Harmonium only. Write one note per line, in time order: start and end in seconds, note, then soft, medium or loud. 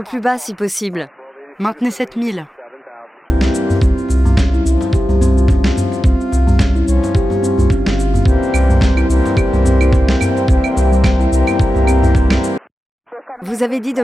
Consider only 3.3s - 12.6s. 3.30 3.78 E3 medium
3.30 3.78 G3 medium
3.30 3.79 A#3 medium
3.30 3.79 C4 medium
3.30 3.80 G4 medium
3.84 4.63 F4 loud
4.68 6.02 F3 medium
6.06 6.85 F4 loud
6.87 7.69 F3 medium
6.87 7.68 C#4 medium
7.72 8.24 F4 medium
8.23 9.05 E3 medium
8.23 9.06 G3 medium
8.23 9.06 A#3 medium
8.23 9.07 C4 medium
8.27 9.07 G4 loud
9.07 10.44 E3 medium
9.07 10.45 G3 medium
9.07 10.45 A#3 medium
9.07 10.46 C4 medium
9.07 10.46 G4 medium
10.47 11.28 E3 medium
10.47 11.28 G3 medium
10.47 11.29 A#3 medium
10.47 11.30 C4 medium
10.51 11.30 G4 medium
11.29 12.58 E3 medium
11.29 12.58 G3 medium
11.29 12.58 A#3 medium
11.29 12.58 C4 medium
11.29 12.58 G4 loud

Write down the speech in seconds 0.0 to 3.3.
plus bas si possible. Maintenez 7000.